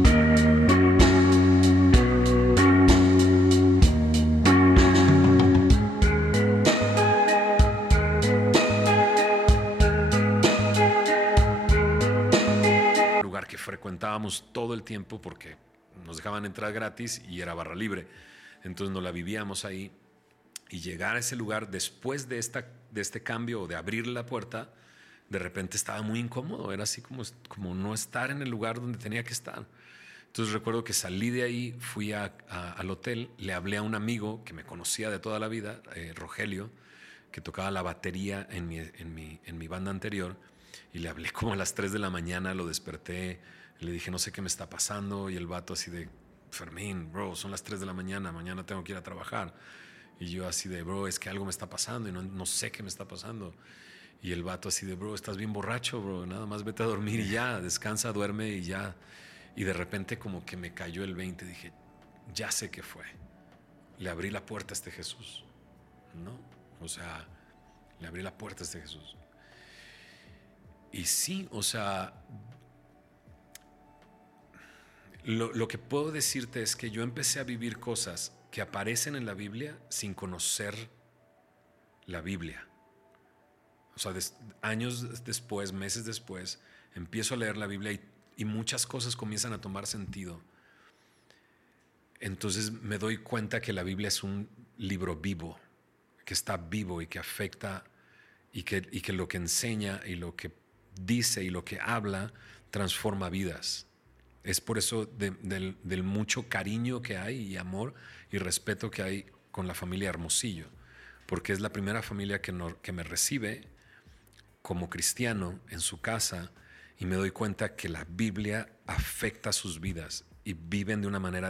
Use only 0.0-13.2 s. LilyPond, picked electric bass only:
\new Staff \with { instrumentName = "Picked electric bass" } { \clef bass \time 6/8 \key gis \minor \tempo 4. = 64 dis,4 fis,8 fis,4. | b,,4 fis,2 | dis,4 fis,8 fis,4. | gis,16 r16 dis,8 gis,8 r16 gis,8 r8. |
gis,16 r16 dis,8 gis,8 r16 gis,8 r8. | gis,16 r16 dis,8 gis,8 r16 gis,8 r8. | gis,16 r16 dis,8 gis,8 r16 gis,8 r8. | }